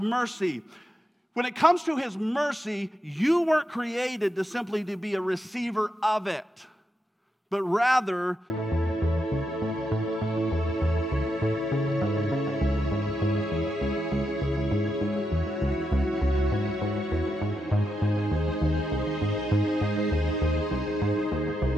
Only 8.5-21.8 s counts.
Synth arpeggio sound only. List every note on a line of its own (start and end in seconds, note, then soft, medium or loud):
8.50 8.69 A2 medium
8.72 8.90 E2 medium
9.02 9.20 E2 medium
9.32 9.43 C#2 medium
9.62 9.73 A2 medium
9.92 10.03 A2 loud
10.22 10.49 A2 medium
10.52 10.70 E2 medium
10.82 11.00 E2 medium
11.12 11.23 C#2 medium
11.42 11.53 A2 medium
11.72 11.99 C#3 medium
12.02 12.29 G#2 loud
12.32 12.59 C#3 medium
12.61 12.89 C#2 medium
12.91 13.10 G#2 medium
13.22 13.40 G#2 medium
13.52 13.63 E2 medium
13.81 13.92 C#2 medium
14.12 14.23 C#2 medium
14.42 14.69 C#2 medium
14.71 14.90 G#2 medium
15.01 15.20 G#2 medium
15.32 15.43 E2 medium
15.62 15.73 C#2 medium
15.92 16.03 C#2 loud
16.22 16.49 C#2 medium
16.52 16.70 G#2 medium
16.82 17.00 G#2 medium
17.11 17.23 E2 medium
17.42 17.53 G#2 medium
17.72 17.83 G#2 loud
18.02 18.29 G#2 medium
18.31 18.50 D#2 medium
18.62 18.80 D#2 medium
18.92 19.03 C2 medium
19.22 19.33 G#2 medium
19.51 19.62 G#2 loud
19.81 20.09 G#2 medium
20.11 20.30 D#2 medium
20.42 20.60 D#2 medium
20.71 20.82 C2 medium
21.02 21.13 G#2 medium
21.32 21.50 D#2 medium
21.62 21.77 C2 loud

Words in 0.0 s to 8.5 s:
mercy. When it comes to his mercy, you weren't created to simply to be a receiver of it, but rather